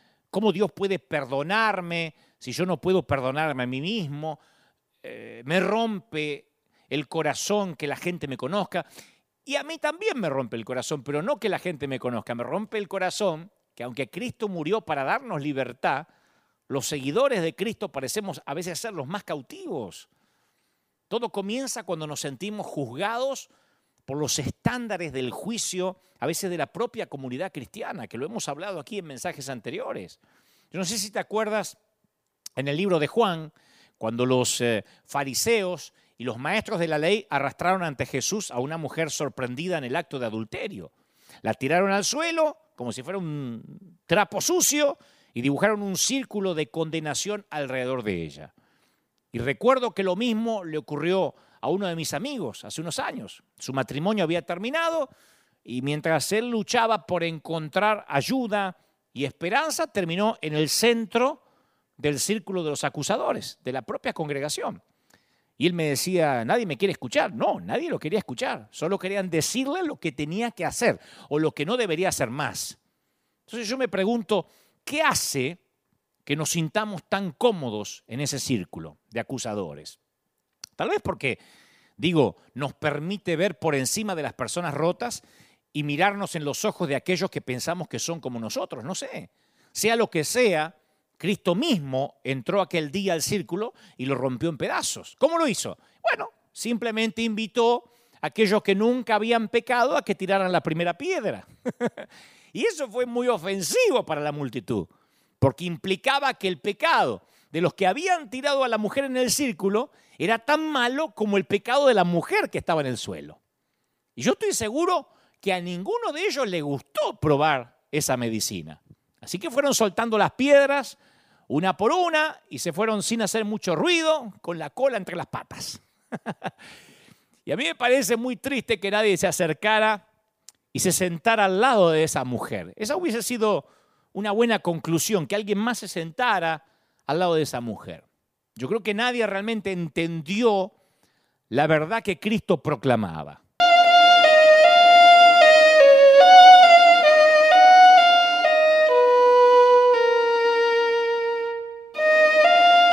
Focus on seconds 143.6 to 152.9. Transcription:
143.60 143.85 F5 medium
143.86 144.24 F5 medium
144.24 144.64 D#5 medium
144.64 145.42 F5 medium
145.41 145.80 D#5 medium
145.80 146.20 C#5 medium
146.20 146.62 F#5 medium
146.63 147.06 F5 medium
147.05 147.50 D#5 medium
147.51 147.98 F#5 medium
147.97 148.45 F5 medium
148.44 148.93 D#5 soft
148.92 149.91 B4 medium
149.93 151.46 A#4 soft
151.97 152.41 D#5 medium
152.44 152.91 F5 medium

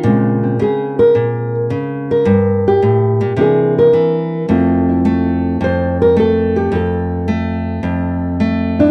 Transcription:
0.00 0.59 A#2 medium
0.00 0.61 F4 medium
0.04 0.58 C#3 medium
0.04 2.27 G#3 medium
0.04 0.43 C4 medium
0.43 3.38 C4 soft
0.59 1.15 C#3 medium
0.59 0.99 G#4 medium
0.99 1.54 A#4 medium
1.15 1.71 A#2 medium
1.70 2.24 C#3 medium
2.11 2.66 A#4 medium
2.25 2.82 G2 medium
2.68 3.39 G4 medium
2.82 3.21 A2 medium
3.21 3.36 A#2 medium
3.36 3.93 C3 medium
3.36 3.93 E3 soft
3.36 4.48 A#3 soft
3.36 4.48 D4 soft
3.41 3.78 G#4 medium
3.79 4.33 A#4 medium
3.93 4.49 E3 medium
4.49 5.60 F2 medium
4.49 5.05 A3 medium
4.49 8.00 C4 medium
4.49 4.89 E4 medium
4.49 5.64 F4 medium
4.89 6.56 E4 soft
5.05 6.16 A3 medium
5.61 6.71 F2 medium
5.61 6.01 C5 medium
6.02 6.18 A#4 medium
6.16 7.27 A3 medium
6.16 6.57 A4 medium
6.56 6.73 G4 medium
6.72 7.82 F2 medium
6.72 7.30 A4 medium
7.28 8.39 A3 medium
7.83 8.90 F2 medium
8.40 8.90 A3 medium
8.79 8.90 D4 medium
8.79 8.90 E4 medium

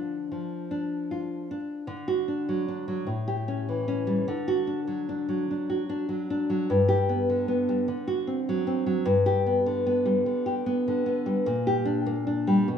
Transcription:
0.00 0.27 D3 medium
0.00 0.31 F3 soft
0.00 0.70 D4 medium
0.00 0.14 F4 medium
0.32 1.51 F3 soft
0.71 1.50 D4 medium
1.11 1.87 F4 soft
1.51 1.87 D4 medium
1.87 3.05 D3 medium
2.08 2.41 F#4 medium
2.28 2.67 D4 medium
2.49 2.87 F#3 medium
2.68 3.08 D4 medium
2.88 3.08 F#3 medium
3.07 4.22 A2 medium
3.28 3.59 G4 medium
3.48 3.87 C#4 medium
3.69 4.27 E3 medium
3.88 4.27 C#4 medium
4.07 4.26 G3 medium
4.28 5.45 D3 medium
4.48 4.79 F#4 medium
4.67 5.08 D4 medium
4.87 5.27 F#3 medium
5.09 5.49 D4 medium
5.29 6.08 F#3 medium
5.51 5.88 D4 soft
5.70 6.59 F#4 medium
5.89 6.29 D4 medium
6.09 6.48 F#3 medium
6.30 6.70 D4 medium
6.50 6.69 F#3 medium
6.70 7.85 G2 medium
6.88 7.21 G4 medium
7.09 7.47 B3 medium
7.30 7.87 D3 medium
7.48 7.88 B3 medium
7.69 7.88 G3 medium
7.88 9.02 D3 medium
8.07 8.39 F#4 medium
8.27 8.66 C4 medium
8.49 8.85 F#3 medium
8.67 9.06 C4 medium
8.86 9.06 F#3 medium
9.05 10.22 G2 medium
9.26 9.58 G4 medium
9.46 9.85 B3 medium
9.66 10.25 D3 medium
9.86 10.65 B3 medium
10.06 10.96 G3 medium
10.26 10.86 D3 medium
10.46 11.35 G4 medium
10.66 11.05 B3 medium
10.88 11.46 D3 medium
11.06 11.46 B3 medium
11.26 11.46 G3 medium
11.46 12.64 A#2 medium
11.67 11.99 G4 medium
11.85 12.26 D4 medium
12.06 12.68 A#3 medium
12.27 12.68 D4 medium
12.47 12.68 G3 medium
12.68 12.78 B2 medium

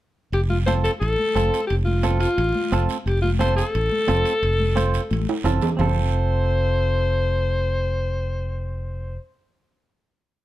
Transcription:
0.32 0.87 F1 medium
0.32 0.41 G4 medium
0.32 high conga soft
0.32 high timbale medium
0.32 long guiro medium
0.50 0.57 F4 medium
0.50 high conga medium
0.66 0.91 C4 medium
0.66 0.91 F4 medium
0.66 0.91 A4 medium
0.66 0.74 C5 medium
0.66 high conga medium
0.66 high timbale medium
0.66 short guiro medium
0.84 0.91 A4 medium
0.84 high timbale medium
0.84 short guiro medium
1.00 1.15 A1 medium
1.00 1.65 A4 loud
1.00 high conga soft
1.00 high timbale medium
1.00 long guiro medium
1.19 high conga medium
1.35 1.49 F1 medium
1.35 1.60 C4 medium
1.35 1.60 F4 medium
1.35 1.60 A4 medium
1.35 high conga medium
1.35 high timbale medium
1.35 short guiro medium
1.54 high timbale medium
1.54 short guiro medium
1.67 2.25 F1 medium
1.67 1.75 G4 medium
1.67 high conga soft
1.67 high timbale medium
1.67 long guiro medium
1.85 2.17 F4 medium
1.85 high conga medium
2.03 2.28 C4 medium
2.03 2.28 F4 medium
2.03 2.28 A4 medium
2.03 high conga medium
2.03 high timbale medium
2.03 short guiro medium
2.19 2.85 F4 loud
2.19 high timbale medium
2.19 short guiro medium
2.38 2.51 A1 medium
2.38 high conga soft
2.38 high timbale medium
2.38 long guiro medium
2.55 high conga medium
2.72 2.86 F1 loud
2.72 2.96 C4 medium
2.72 2.96 F4 medium
2.72 2.97 A4 medium
2.72 high conga medium
2.72 high timbale medium
2.72 short guiro medium
2.89 high timbale medium
2.89 short guiro medium
3.06 3.61 F1 medium
3.06 3.21 G4 medium
3.06 high conga soft
3.06 high timbale medium
3.06 long guiro medium
3.22 3.30 F4 medium
3.22 high conga medium
3.39 3.64 C4 medium
3.39 3.64 F4 medium
3.39 3.65 A4 medium
3.39 3.56 C5 medium
3.39 high conga medium
3.39 high timbale medium
3.39 short guiro medium
3.56 5.41 A4 loud
3.56 high timbale medium
3.56 short guiro medium
3.75 3.88 A1 medium
3.75 high conga soft
3.75 high timbale medium
3.75 long guiro medium
3.92 high conga medium
4.08 4.22 F1 loud
4.08 4.32 C4 medium
4.08 4.33 F4 medium
4.08 4.33 A4 medium
4.08 high conga medium
4.08 high timbale medium
4.08 short guiro medium
4.25 high timbale medium
4.25 short guiro medium
4.42 4.97 F1 medium
4.42 high conga soft
4.42 high timbale medium
4.42 long guiro medium
4.60 high conga medium
4.76 5.00 C4 medium
4.76 5.01 F4 medium
4.76 5.01 C5 medium
4.76 high conga medium
4.76 high timbale medium
4.76 short guiro medium
4.94 high timbale medium
4.94 short guiro medium
5.11 5.25 A1 medium
5.11 high conga medium
5.11 high timbale medium
5.11 long guiro medium
5.29 high timbale loud
5.44 5.58 F1 medium
5.44 5.69 C4 medium
5.44 5.69 F4 medium
5.44 5.69 A4 medium
5.44 low conga medium
5.44 high timbale medium
5.44 short guiro medium
5.61 low conga medium
5.61 low timbale medium
5.61 short guiro medium
5.77 9.17 F1 medium
5.77 9.15 C4 medium
5.77 9.17 F4 medium
5.77 9.18 C5 medium
5.77 low conga loud
5.77 low timbale loud
5.77 long guiro medium
5.81 9.19 A4 medium

